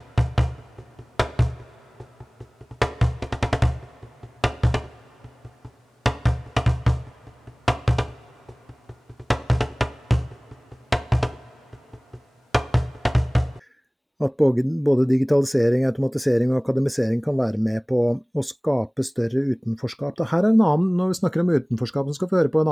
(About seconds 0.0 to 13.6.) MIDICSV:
0, 0, Header, 1, 2, 480
1, 0, Start_track
1, 0, Tempo, 405405
1, 446, Time_signature, 4, 2, 24, 8
1, 16096, End_track
2, 0, Start_track
2, 0, Title_t, "Cajon"
2, 209, Note_on_c, 9, 36, 96
2, 327, Note_off_c, 9, 36, 0
2, 448, Note_on_c, 9, 36, 115
2, 566, Note_off_c, 9, 36, 0
2, 689, Note_on_c, 9, 38, 34
2, 807, Note_off_c, 9, 38, 0
2, 926, Note_on_c, 9, 38, 43
2, 1045, Note_off_c, 9, 38, 0
2, 1168, Note_on_c, 9, 38, 45
2, 1287, Note_off_c, 9, 38, 0
2, 1414, Note_on_c, 9, 38, 115
2, 1533, Note_off_c, 9, 38, 0
2, 1647, Note_on_c, 9, 36, 100
2, 1765, Note_off_c, 9, 36, 0
2, 1891, Note_on_c, 9, 38, 43
2, 2009, Note_off_c, 9, 38, 0
2, 2367, Note_on_c, 9, 38, 40
2, 2486, Note_off_c, 9, 38, 0
2, 2608, Note_on_c, 9, 38, 34
2, 2727, Note_off_c, 9, 38, 0
2, 2846, Note_on_c, 9, 38, 45
2, 2965, Note_off_c, 9, 38, 0
2, 3087, Note_on_c, 9, 38, 27
2, 3205, Note_off_c, 9, 38, 0
2, 3207, Note_on_c, 9, 38, 47
2, 3326, Note_off_c, 9, 38, 0
2, 3334, Note_on_c, 9, 38, 115
2, 3452, Note_off_c, 9, 38, 0
2, 3567, Note_on_c, 9, 36, 102
2, 3685, Note_off_c, 9, 36, 0
2, 3811, Note_on_c, 9, 38, 45
2, 3816, Note_off_c, 9, 38, 0
2, 3816, Note_on_c, 9, 38, 57
2, 3934, Note_off_c, 9, 38, 0
2, 3936, Note_on_c, 9, 38, 65
2, 4054, Note_off_c, 9, 38, 0
2, 4056, Note_on_c, 9, 38, 94
2, 4174, Note_off_c, 9, 38, 0
2, 4176, Note_on_c, 9, 38, 93
2, 4288, Note_on_c, 9, 36, 122
2, 4294, Note_off_c, 9, 38, 0
2, 4406, Note_off_c, 9, 36, 0
2, 4529, Note_on_c, 9, 38, 36
2, 4647, Note_off_c, 9, 38, 0
2, 4766, Note_on_c, 9, 38, 44
2, 4885, Note_off_c, 9, 38, 0
2, 5008, Note_on_c, 9, 38, 46
2, 5126, Note_off_c, 9, 38, 0
2, 5254, Note_on_c, 9, 38, 122
2, 5373, Note_off_c, 9, 38, 0
2, 5487, Note_on_c, 9, 36, 111
2, 5605, Note_off_c, 9, 36, 0
2, 5614, Note_on_c, 9, 38, 100
2, 5730, Note_off_c, 9, 38, 0
2, 5730, Note_on_c, 9, 38, 45
2, 5849, Note_off_c, 9, 38, 0
2, 6207, Note_on_c, 9, 38, 42
2, 6325, Note_off_c, 9, 38, 0
2, 6449, Note_on_c, 9, 38, 37
2, 6567, Note_off_c, 9, 38, 0
2, 6686, Note_on_c, 9, 38, 43
2, 6804, Note_off_c, 9, 38, 0
2, 7173, Note_on_c, 9, 38, 121
2, 7292, Note_off_c, 9, 38, 0
2, 7406, Note_on_c, 9, 36, 107
2, 7524, Note_off_c, 9, 36, 0
2, 7650, Note_on_c, 9, 38, 46
2, 7769, Note_off_c, 9, 38, 0
2, 7773, Note_on_c, 9, 38, 99
2, 7888, Note_on_c, 9, 36, 100
2, 7891, Note_off_c, 9, 38, 0
2, 8007, Note_off_c, 9, 36, 0
2, 8127, Note_on_c, 9, 36, 118
2, 8245, Note_off_c, 9, 36, 0
2, 8368, Note_on_c, 9, 38, 36
2, 8487, Note_off_c, 9, 38, 0
2, 8606, Note_on_c, 9, 38, 46
2, 8724, Note_off_c, 9, 38, 0
2, 8847, Note_on_c, 9, 38, 45
2, 8965, Note_off_c, 9, 38, 0
2, 9092, Note_on_c, 9, 38, 123
2, 9211, Note_off_c, 9, 38, 0
2, 9326, Note_on_c, 9, 36, 108
2, 9445, Note_off_c, 9, 36, 0
2, 9454, Note_on_c, 9, 38, 97
2, 9571, Note_off_c, 9, 38, 0
2, 9571, Note_on_c, 9, 38, 43
2, 9689, Note_off_c, 9, 38, 0
2, 10047, Note_on_c, 9, 38, 40
2, 10165, Note_off_c, 9, 38, 0
2, 10289, Note_on_c, 9, 38, 37
2, 10407, Note_off_c, 9, 38, 0
2, 10526, Note_on_c, 9, 38, 46
2, 10645, Note_off_c, 9, 38, 0
2, 10767, Note_on_c, 9, 38, 28
2, 10885, Note_off_c, 9, 38, 0
2, 10887, Note_on_c, 9, 38, 46
2, 11005, Note_off_c, 9, 38, 0
2, 11014, Note_on_c, 9, 38, 118
2, 11132, Note_off_c, 9, 38, 0
2, 11247, Note_on_c, 9, 36, 110
2, 11365, Note_off_c, 9, 36, 0
2, 11374, Note_on_c, 9, 38, 99
2, 11490, Note_off_c, 9, 38, 0
2, 11490, Note_on_c, 9, 38, 43
2, 11609, Note_off_c, 9, 38, 0
2, 11613, Note_on_c, 9, 38, 102
2, 11731, Note_off_c, 9, 38, 0
2, 11967, Note_on_c, 9, 36, 122
2, 12086, Note_off_c, 9, 36, 0
2, 12209, Note_on_c, 9, 38, 38
2, 12327, Note_off_c, 9, 38, 0
2, 12445, Note_on_c, 9, 38, 44
2, 12564, Note_off_c, 9, 38, 0
2, 12688, Note_on_c, 9, 38, 46
2, 12806, Note_off_c, 9, 38, 0
2, 12933, Note_on_c, 9, 38, 118
2, 13051, Note_off_c, 9, 38, 0
2, 13166, Note_on_c, 9, 36, 104
2, 13285, Note_off_c, 9, 36, 0
2, 13293, Note_on_c, 9, 38, 99
2, 13410, Note_off_c, 9, 38, 0
2, 13410, Note_on_c, 9, 38, 45
2, 13528, Note_off_c, 9, 38, 0
2, 13886, Note_on_c, 9, 38, 42
2, 14005, Note_off_c, 9, 38, 0
2, 14129, Note_on_c, 9, 38, 38
2, 14248, Note_off_c, 9, 38, 0
2, 14367, Note_on_c, 9, 38, 45
2, 14485, Note_off_c, 9, 38, 0
2, 14854, Note_on_c, 9, 38, 115
2, 14972, Note_off_c, 9, 38, 0
2, 15086, Note_on_c, 9, 36, 111
2, 15205, Note_off_c, 9, 36, 0
2, 15330, Note_on_c, 9, 38, 45
2, 15449, Note_off_c, 9, 38, 0
2, 15454, Note_on_c, 9, 38, 101
2, 15569, Note_on_c, 9, 36, 101
2, 15572, Note_off_c, 9, 38, 0
2, 15687, Note_off_c, 9, 36, 0
2, 15808, Note_on_c, 9, 36, 117
2, 15926, Note_off_c, 9, 36, 0
2, 16049, Note_on_c, 9, 38, 36
2, 16096, Note_off_c, 9, 38, 0
2, 16096, End_track
0, 0, End_of_file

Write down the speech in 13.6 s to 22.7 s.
at både, digitalisering, automatisering og akademisering kan være med på å skape større utenforskap. Her er en annen, Når vi snakker om utenforskap, så skal vi høre på en